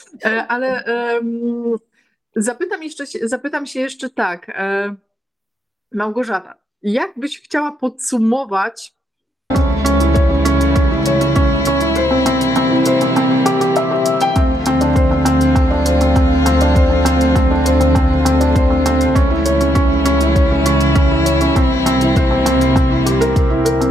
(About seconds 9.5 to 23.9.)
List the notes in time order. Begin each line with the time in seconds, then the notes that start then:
Already playing: A3
9.54 C#2 C#3 E3 G3 C#4 E4, kick, closed hi-hat
9.85 C#4, closed hi-hat
10.00 E4, closed hi-hat
10.14 C#5, kick, closed hi-hat
10.30 C#4
10.45 C#4, closed hi-hat
10.61 closed hi-hat
10.75 C#4, kick, closed hi-hat
10.91 E4
11.06 C#5, closed hi-hat
11.21 C#4, closed hi-hat
11.36 C#4, kick, closed hi-hat
11.65 C#4, closed hi-hat
11.81 E4, closed hi-hat
11.95 C3 E3 G3 A#3 C5, closed hi-hat
12.11 C4
12.26 C4, closed hi-hat
12.41 closed hi-hat
12.56 C4, closed hi-hat
12.71 E4
12.86 C5, closed hi-hat
13.01 C4, closed hi-hat
13.16 C4, closed hi-hat
13.46 G4, closed hi-hat
13.61 G4, closed hi-hat
13.76 E5, closed hi-hat
13.91 G4
14.06 closed hi-hat
14.21 G5, closed hi-hat
14.36 D2 D3 F3 A3 C4 F4, kick, closed hi-hat
14.66 C4, closed hi-hat
14.81 D4, closed hi-hat
14.95 C5, kick, closed hi-hat
15.11 C4
15.25 C4, closed hi-hat
15.41 closed hi-hat
15.55 C4, kick, closed hi-hat
15.71 D4
15.86 C5, closed hi-hat
16.01 C4, closed hi-hat
16.16 C4, kick, closed hi-hat
16.46 C4, closed hi-hat
16.61 D4, closed hi-hat
16.75 C5, kick, closed hi-hat
16.90 C4
17.05 C4, closed hi-hat
17.21 closed hi-hat
17.35 C4, kick, closed hi-hat
17.51 D4
17.65 C5, closed hi-hat
17.80 C4, closed hi-hat
17.95 C4, kick, closed hi-hat
18.25 C4, closed hi-hat
18.40 D4, closed hi-hat
18.55 C5, kick, closed hi-hat
18.70 C4
18.86 C4, closed hi-hat
19.01 closed hi-hat
19.15 C#2 C#3 E3 G3 C#4 E4, kick, closed hi-hat
19.30 E4
19.46 C#5, closed hi-hat
19.60 C#4, closed hi-hat
19.75 C#4, kick, closed hi-hat
20.05 C#4, closed hi-hat
20.20 E4, closed hi-hat
20.36 C#5, kick, closed hi-hat
20.51 C#4
20.66 C#4, closed hi-hat
20.81 closed hi-hat
20.96 C#4, kick, closed hi-hat
21.11 E4
21.26 C#5, closed hi-hat
21.41 C#4, closed hi-hat
21.55 C2 C3 A#3 C4, kick, closed hi-hat
21.86 C4, closed hi-hat
22.01 E4, closed hi-hat
22.16 C5, kick, closed hi-hat
22.31 C4
22.46 C4, closed hi-hat
22.61 closed hi-hat
22.76 C4, kick, closed hi-hat
22.91 E4
23.06 G4, closed hi-hat
23.21 A#4, closed hi-hat
23.36 kick, closed hi-hat
23.50 E4
23.65 A#4, closed hi-hat
23.81 C4, closed hi-hat